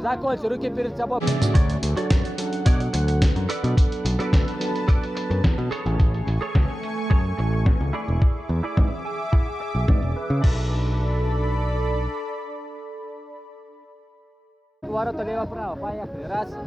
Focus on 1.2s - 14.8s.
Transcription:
Already playing: E3 B3 D4 G#4 E5 D6
1.26 D5, muted clean electric guitar stroke, open hi-hat, mid tom
1.41 D3 A3 C#4 F#4, closed hi-hat, mid tom, tambourine
1.54 D2 F#4 C#5 D5 F#5, kick, closed hi-hat
1.70 closed hi-hat
1.83 D2, open hi-hat
1.97 F#3 D4 F#4 A4 C#5 D5, closed hi-hat
2.10 F#2, kick, snare, closed hi-hat
2.25 closed hi-hat
2.38 F#3 C#4 D4 A4, open hi-hat
2.53 closed hi-hat
2.65 B2 F#3 D4 F#4 A4 C#5 D5, kick, closed hi-hat
2.80 closed hi-hat
2.93 D2, muted clean electric guitar stroke, open hi-hat
3.08 muted clean electric guitar stroke, closed hi-hat
3.22 kick, snare, closed hi-hat
3.36 F#2, closed hi-hat
3.49 A4 B4 D5 A5, open hi-hat
3.64 B2 F#3 B3 D4 A4, closed hi-hat
3.77 kick, closed hi-hat
3.92 closed hi-hat
4.05 B1, open hi-hat
4.19 F#3 B3 D4 A4 B4 D5, closed hi-hat
4.33 D2, kick, snare, closed hi-hat
4.48 closed hi-hat
4.60 F#3 B3 D4 A4, open hi-hat
4.76 closed hi-hat
4.87 F#3 B3 D4 A4 B4 D5, kick, closed hi-hat
5.03 closed hi-hat
5.15 muted clean electric guitar stroke, open hi-hat
5.30 F#2, muted clean electric guitar stroke, closed hi-hat
5.44 E2, kick, snare, closed hi-hat
5.58 B2, closed hi-hat
5.71 A3 G#4 A4 C#5 G#5 C#6, muted picked electric bass stroke, open hi-hat
5.86 A1 E3 A3 C#4 G#5, closed hi-hat
6.00 A1, kick, closed hi-hat
6.14 closed hi-hat
6.27 A1, open hi-hat
6.41 G#4 A4 C#5, closed hi-hat
6.55 C#2, kick, snare, closed hi-hat
6.70 closed hi-hat
6.83 open hi-hat
6.97 closed hi-hat
7.10 F#2 G#4 A4 C#5, kick, closed hi-hat
7.25 closed hi-hat
7.38 A1, muted clean electric guitar stroke, open hi-hat
7.52 muted clean electric guitar stroke, closed hi-hat
7.66 kick, snare, closed hi-hat
7.80 C#2, closed hi-hat
7.93 E4 G#4 D5 E5 D6, open hi-hat
8.08 E1, closed hi-hat
8.22 kick, closed hi-hat
8.36 closed hi-hat
8.49 E2, open hi-hat
8.63 E4 G#4 D5, muted picked electric bass stroke, closed hi-hat
8.77 G#2, kick, snare
9.05 G#5, open hi-hat
9.19 closed hi-hat
9.32 E4 G#4 E5 F#5, kick, closed hi-hat
9.47 closed hi-hat
9.60 E5, muted clean electric guitar stroke, open hi-hat
9.75 B1, muted clean electric guitar stroke, closed hi-hat
9.88 G#2 D5, kick, snare
10.02 E1
10.16 B4, muted clean electric guitar stroke, muted picked electric bass stroke, open hi-hat
10.30 C#3
10.41 B1 D4 A4 D5 B5, kick, crash
10.47 B4

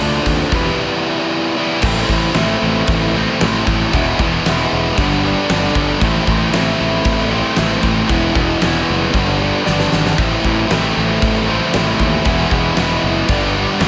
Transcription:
Already playing: D3 F3 A3 D4
0.01 D2, open hi-hat
0.26 D#2, kick, open hi-hat
0.52 E1 E3 G3 B3 E4, kick, open hi-hat
1.57 E3 G3 B3 E4
1.82 A1 A2 E3 A3 C4 E4, kick, crash
2.09 A1 A3 C4 E4, kick
2.34 A1 E3 A3 C4, snare, crash
2.39 E4
2.62 A1
2.87 A1, kick, crash
3.14 A3 C4 E4
3.41 A1 A2 E3 A3 C4 E4, snare, crash
3.66 A1 A3 C4 E4, kick, snare
3.93 E1 E3 G#3 B3 E4, kick, crash
4.19 E1 B3 E4, kick
4.23 G#3
4.46 E1 E3 G#3 B3 E4, snare, crash
4.72 E1
4.98 G1 G2 D3 G3 B3 D4, kick, crash
5.23 G3 B3 D4
5.49 G1 G2 D3 G3 B3 D4, snare, crash
5.75 G1 G3 B3 D4, kick
6.01 A1 A2 E3 A3 C4 E4, kick, crash
6.27 A1 A3 C4 E4, kick
6.53 A1 E3 A3 C4 E4, snare, crash
6.81 A1
7.05 A1, kick, crash
7.30 A3 C4 E4
7.56 A1 A2 E3 A3 C4 E4, snare, crash
7.83 A1 A3 C4 E4, kick, snare
8.09 E1 E3 G#3 B3 E4, kick, crash
8.35 E1 G#3 B3 E4, kick
8.61 E1 E3 G#3 B3 E4, snare, crash
8.90 F#1
9.13 G1 G2 D3 G3 B3 D4, kick, crash
9.40 G3 B3 D4
9.65 G1 G2 D3 G3 B3 D4, snare
9.80 snare
9.92 G#1 G3 B3 D4, snare
10.06 snare
10.17 A1 A2 E3 A3 C4 E4, kick, crash
10.44 A1 A3 C4 E4, kick
10.69 A1 E3 A3 C4 E4, snare, crash
10.97 A1
11.22 A1, kick, crash
11.48 A3 C4 E4
11.73 A1 A2 E3 A3 C4 E4, snare, crash
11.99 D#2 A3 C4 E4, kick
12.24 E1 E3 G#3 B3 E4, kick, crash
12.51 E1 G#3 B3 E4, kick
12.77 E1 E3 G#3 B3 E4, snare, crash
13.03 F#1
13.28 G1 G2 D3 G3 B3 D4, kick, crash
13.56 G3 B3 D4
13.80 G1 G2 D3 G3 B3 D4, snare, crash

